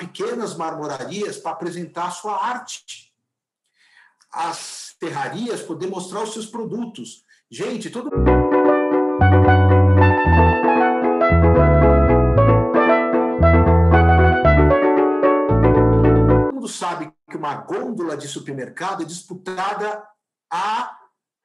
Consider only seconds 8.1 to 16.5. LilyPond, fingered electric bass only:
\new Staff \with { instrumentName = "Fingered electric bass" } { \clef bass \time 4/4 \key a \major \tempo 4 = 114 b,,8 r4. fis,8 fis,4. | e,8 r4. e,8 d,8 cis,8 b,,8 | a,,8 r4. e,8 e,4. | d,8 r4. a,,8 a,,4. | }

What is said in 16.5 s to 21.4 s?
mundo sabe que uma gôndola de supermercado é disputada a,